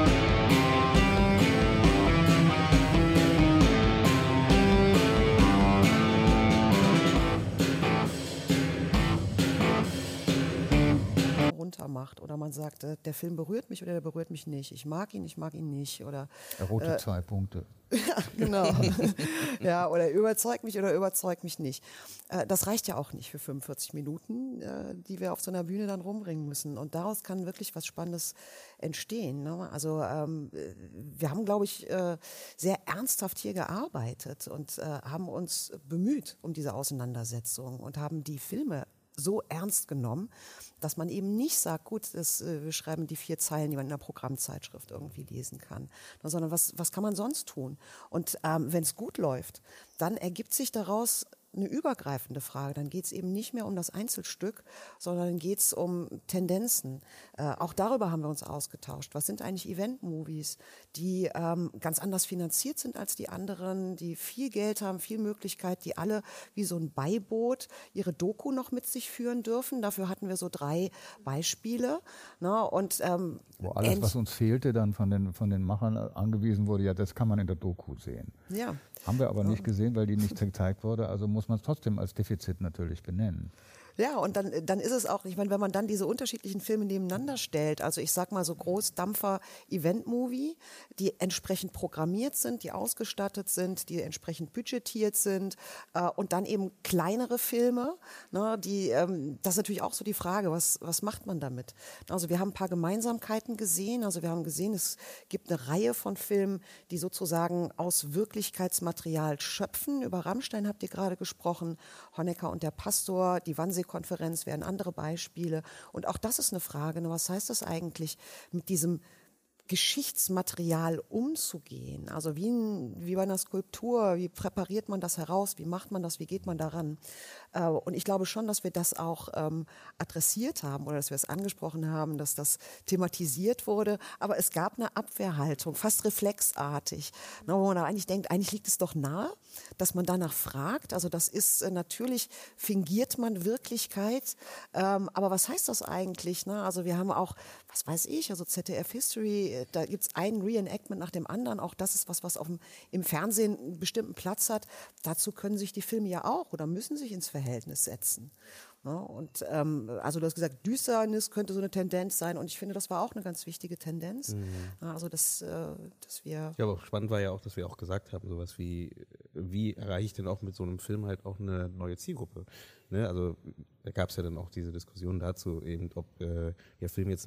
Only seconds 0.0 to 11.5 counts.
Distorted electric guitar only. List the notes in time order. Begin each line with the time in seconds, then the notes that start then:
0.06 A2 A3
0.49 C3 C4
0.94 G3 G4
1.38 A2 A3
1.83 G2 G3
2.05 E3 E4
2.49 D#3 D#4
2.93 E3 E4
3.38 D#3 D#4
3.61 A2 A3
4.04 C3 C4
4.48 G3 G4
4.93 A2 A3
5.38 G2 G3
5.82 A2 A3
6.70 G2 G3
6.93 E3 E4
7.14 A2 E3 A3
7.82 A2 E3 A3
8.93 A2 E3 A3
9.60 A2 E3 A3
10.71 D3 A3 D4
11.38 D3 A3 D4